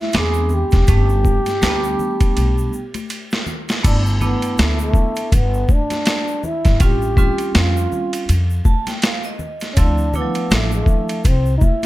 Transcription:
0.00 0.16 E4 medium
0.13 0.62 E2 medium
0.13 0.76 G#3 medium
0.13 0.76 B3 medium
0.13 0.76 C4 medium
0.13 0.76 D4 medium
0.13 snare loud
0.13 hi-hat pedal medium
0.13 ride medium
0.13 shaker medium
0.18 0.56 G#4 loud
0.34 shaker soft
0.49 low conga medium
0.49 shaker soft
0.54 3.12 G4 loud
0.71 0.85 E1 medium
0.71 kick medium
0.71 snare soft
0.71 ride soft
0.71 shaker soft
0.87 1.36 G1 medium
0.87 1.44 G3 medium
0.87 1.44 A3 medium
0.87 1.44 B3 medium
0.87 0.96 C#4 medium
0.87 kick loud
0.87 ride medium
0.87 shaker medium
0.96 1.48 D4 medium
1.09 shaker soft
1.25 kick medium
1.25 high conga soft
1.25 shaker soft
1.46 snare soft
1.46 ride soft
1.46 shaker soft
1.62 1.92 D2 medium
1.62 2.69 G3 medium
1.62 2.69 A3 medium
1.62 1.70 A#3 medium
1.62 2.70 D4 medium
1.62 snare loud
1.62 hi-hat pedal soft
1.62 ride medium
1.62 shaker medium
1.69 2.73 B3 medium
1.84 shaker soft
1.99 low conga soft
1.99 shaker soft
2.20 kick medium
2.20 ride medium
2.20 shaker soft
2.36 2.66 B1 medium
2.36 ride medium
2.36 high conga soft
2.36 shaker medium
2.58 shaker soft
2.73 shaker medium
2.94 ride medium
2.94 high conga medium
2.94 shaker soft
3.10 hi-hat pedal medium
3.10 ride medium
3.10 shaker medium
3.31 snare medium
3.31 shaker soft
3.46 low conga medium
3.46 shaker soft
3.69 snare medium
3.69 ride soft
3.69 shaker soft
3.83 4.32 G1 loud
3.83 4.12 A3 medium
3.83 4.12 B3 medium
3.83 4.13 D4 medium
3.83 4.02 D4 medium
3.83 4.13 E4 medium
3.83 kick loud
3.83 crash medium
3.83 ride medium
3.83 shaker medium
4.06 shaker soft
4.21 5.29 A3 medium
4.21 5.29 B3 medium
4.21 4.63 B3 medium
4.21 5.29 D4 medium
4.21 5.29 E4 medium
4.21 high conga soft
4.21 low conga medium
4.21 shaker medium
4.42 ride medium
4.42 shaker soft
4.58 4.89 D2 medium
4.58 4.81 A3 medium
4.58 snare loud
4.58 hi-hat pedal soft
4.58 ride medium
4.58 shaker medium
4.79 5.37 A3 medium
4.79 shaker medium
4.94 kick medium
4.94 low conga medium
4.94 shaker soft
5.16 ride medium
5.16 shaker soft
5.32 5.63 G1 medium
5.32 5.75 B3 medium
5.32 kick medium
5.32 ride medium
5.32 shaker medium
5.54 shaker soft
5.69 kick medium
5.69 high conga medium
5.69 shaker medium
5.73 6.48 D4 medium
5.90 snare soft
5.90 ride medium
5.90 high conga medium
5.90 shaker soft
6.06 snare loud
6.06 hi-hat pedal medium
6.06 ride medium
6.06 shaker medium
6.28 shaker soft
6.44 6.85 E4 medium
6.44 low conga medium
6.44 shaker soft
6.65 6.78 G1 loud
6.65 kick medium
6.65 snare soft
6.65 ride soft
6.65 shaker soft
6.80 7.28 A1 medium
6.80 7.09 G3 medium
6.80 7.09 C4 medium
6.80 7.09 C#4 medium
6.80 7.09 F4 medium
6.80 7.59 G4 loud
6.80 kick loud
6.80 ride medium
6.80 shaker medium
7.02 shaker soft
7.17 8.25 G3 medium
7.17 8.25 C4 medium
7.17 8.25 C#4 medium
7.17 8.25 F4 medium
7.17 kick medium
7.17 high conga soft
7.17 low conga medium
7.17 shaker soft
7.38 ride medium
7.38 shaker soft
7.55 7.85 F2 medium
7.55 8.30 F4 medium
7.55 snare loud
7.55 hi-hat pedal medium
7.55 ride medium
7.55 shaker medium
7.77 shaker medium
7.92 low conga medium
7.92 shaker soft
8.13 ride medium
8.13 shaker soft
8.29 8.59 F2 medium
8.29 ride medium
8.29 shaker medium
8.50 shaker soft
8.65 8.85 A5 medium
8.65 kick medium
8.65 high conga medium
8.65 shaker soft
8.87 9.02 G5 medium
8.87 snare soft
8.87 ride medium
8.87 high conga medium
8.87 shaker soft
9.02 9.23 F5 medium
9.02 snare loud
9.02 hi-hat pedal medium
9.02 ride medium
9.02 shaker medium
9.24 9.73 D#5 medium
9.24 shaker soft
9.39 low conga medium
9.39 shaker soft
9.60 snare soft
9.60 ride soft
9.60 shaker soft
9.73 10.25 D2 medium
9.73 9.82 C#4 medium
9.73 kick loud
9.73 ride medium
9.73 shaker medium
9.77 10.05 F3 medium
9.77 10.06 A3 medium
9.77 10.06 C4 medium
9.77 10.18 D4 medium
9.77 10.06 E4 medium
9.98 shaker soft
10.14 11.22 A3 medium
10.14 10.55 B3 medium
10.14 11.22 D4 medium
10.14 11.22 E4 medium
10.14 high conga medium
10.14 low conga medium
10.14 shaker medium
10.21 11.25 F3 medium
10.34 ride medium
10.34 shaker soft
10.50 10.81 A1 medium
10.50 10.74 A3 medium
10.50 snare loud
10.50 hi-hat pedal medium
10.50 ride medium
10.50 shaker medium
10.72 11.29 A3 medium
10.72 shaker medium
10.86 kick medium
10.86 low conga medium
10.86 shaker soft
11.09 ride medium
11.09 shaker soft
11.24 11.55 C2 medium
11.24 11.57 C4 medium
11.24 kick medium
11.24 ride medium
11.24 shaker medium
11.46 shaker soft
11.58 11.65 D#4 medium
11.58 kick medium
11.58 high conga medium
11.58 shaker medium
11.63 11.85 E4 loud

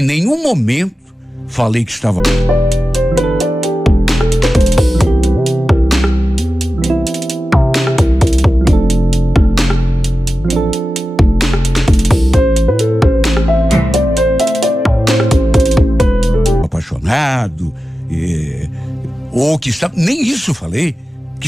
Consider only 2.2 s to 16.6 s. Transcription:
2.20 3.07 E1 loud
2.20 3.10 E3 medium
2.20 3.13 B3 medium
2.20 3.15 D4 medium
2.20 3.17 G4 medium
2.20 2.46 B4 medium
2.26 snare loud
2.26 closed hi-hat medium
2.49 2.92 D5 medium
2.72 closed hi-hat medium
2.94 3.15 C5 medium
2.94 closed hi-hat medium
3.06 3.39 G1 loud
3.12 4.94 E3 medium
3.12 4.96 B3 medium
3.17 4.98 D4 medium
3.17 3.38 B4 loud
3.17 closed hi-hat medium
3.23 5.00 A4 medium
3.40 3.61 D5 medium
3.40 closed hi-hat medium
3.63 4.17 G4 medium
3.63 closed hi-hat medium
3.86 4.52 E1 loud
3.86 kick loud
4.09 snare loud
4.09 closed hi-hat medium
4.20 4.41 A4 medium
4.20 cross-stick medium
4.32 closed hi-hat medium
4.43 4.53 B4 medium
4.43 snare medium
4.43 closed hi-hat medium
4.55 4.77 E1 loud
4.55 4.75 C5 medium
4.55 kick medium
4.55 closed hi-hat soft
4.61 closed hi-hat medium
4.66 closed hi-hat medium
4.72 closed hi-hat medium
4.77 5.00 B1 loud
4.77 4.98 B4 medium
4.77 kick medium
4.77 open hi-hat medium
4.95 6.77 E3 medium
4.95 6.79 B3 medium
5.01 5.36 C2 loud
5.01 6.81 C4 medium
5.01 kick loud
5.01 closed hi-hat medium
5.07 6.83 G4 medium
5.23 closed hi-hat medium
5.35 5.68 C3 loud
5.46 closed hi-hat medium
5.69 6.40 C2 loud
5.69 kick loud
5.69 cross-stick medium
5.92 snare loud
5.92 closed hi-hat medium
6.04 cross-stick loud
6.38 6.74 E2 loud
6.38 closed hi-hat medium
6.61 closed hi-hat medium
6.72 7.05 C2 loud
6.78 8.60 E3 medium
6.78 8.62 B3 medium
6.84 8.64 C4 medium
6.84 closed hi-hat medium
6.90 8.66 E4 medium
7.07 closed hi-hat medium
7.14 closed hi-hat medium
7.22 closed hi-hat soft
7.30 closed hi-hat medium
7.52 7.96 C3 loud
7.52 kick loud
7.52 cross-stick medium
7.75 snare loud
7.75 closed hi-hat medium
7.87 cross-stick loud
7.98 8.20 C2 loud
7.98 kick medium
7.98 closed hi-hat medium
8.21 8.43 C2 loud
8.21 kick medium
8.21 closed hi-hat medium
8.27 closed hi-hat medium
8.33 closed hi-hat medium
8.38 closed hi-hat medium
8.44 8.66 C2 loud
8.44 kick medium
8.61 10.43 F3 medium
8.61 10.46 C4 medium
8.67 9.33 F1 loud
8.67 10.48 D4 medium
8.67 kick loud
8.67 closed hi-hat medium
8.73 10.50 A4 medium
8.90 closed hi-hat medium
9.13 closed hi-hat medium
9.36 10.40 F1 loud
9.36 kick loud
9.36 cross-stick medium
9.59 snare loud
9.59 closed hi-hat medium
9.70 cross-stick medium
10.04 closed hi-hat medium
10.27 closed hi-hat medium
10.39 10.71 A1 loud
10.44 12.27 F3 medium
10.44 12.29 C4 medium
10.50 12.31 D4 medium
10.50 closed hi-hat medium
10.56 12.33 A4 medium
10.73 closed hi-hat medium
10.96 closed hi-hat medium
11.19 11.85 F1 loud
11.19 kick medium
11.42 snare loud
11.42 closed hi-hat medium
11.53 cross-stick medium
11.65 closed hi-hat medium
11.76 snare medium
11.76 closed hi-hat medium
11.88 12.10 F1 loud
11.88 kick medium
11.88 closed hi-hat soft
11.93 closed hi-hat medium
11.99 closed hi-hat medium
12.05 closed hi-hat medium
12.11 12.33 C2 loud
12.11 kick medium
12.11 open hi-hat medium
12.33 12.69 A1 loud
12.33 15.96 A3 medium
12.33 15.96 C4 medium
12.33 16.63 E4 medium
12.33 15.96 C5 medium
12.33 12.66 C5 loud
12.33 kick loud
12.33 closed hi-hat medium
12.56 closed hi-hat medium
12.68 13.00 A2 medium
12.68 12.78 B4 medium
12.79 13.00 A4 medium
12.79 closed hi-hat medium
13.02 13.72 A1 loud
13.02 13.45 C5 medium
13.02 kick loud
13.02 cross-stick medium
13.25 snare loud
13.25 closed hi-hat medium
13.37 cross-stick loud
13.48 13.91 E5 medium
13.71 14.07 C2 loud
13.71 13.90 C2 loud
13.71 13.90 A2 loud
13.71 13.90 E3 loud
13.71 closed hi-hat medium
13.94 14.14 D5 medium
13.94 closed hi-hat medium
14.05 14.38 A1 loud
14.17 14.37 C5 loud
14.17 closed hi-hat medium
14.40 14.60 E5 medium
14.40 closed hi-hat medium
14.47 closed hi-hat medium
14.55 closed hi-hat soft
14.62 15.05 D5 medium
14.62 closed hi-hat medium
14.85 15.29 A2 loud
14.85 kick loud
14.85 cross-stick medium
15.08 15.51 C5 medium
15.08 snare loud
15.08 closed hi-hat medium
15.20 cross-stick loud
15.31 15.53 A1 loud
15.31 kick medium
15.31 closed hi-hat medium
15.54 15.76 A1 loud
15.54 15.74 C5 medium
15.54 kick loud
15.54 closed hi-hat medium
15.60 closed hi-hat medium
15.66 closed hi-hat medium
15.71 closed hi-hat medium
15.77 15.99 A1 loud
15.77 kick loud
16.00 16.63 E1 loud
16.00 16.63 G3 medium
16.00 16.63 D4 medium
16.00 16.32 B4 loud
16.00 16.63 D5 medium
16.00 kick loud
16.00 closed hi-hat medium
16.23 closed hi-hat medium
16.34 16.44 A4 medium
16.45 16.63 G4 medium
16.45 closed hi-hat medium

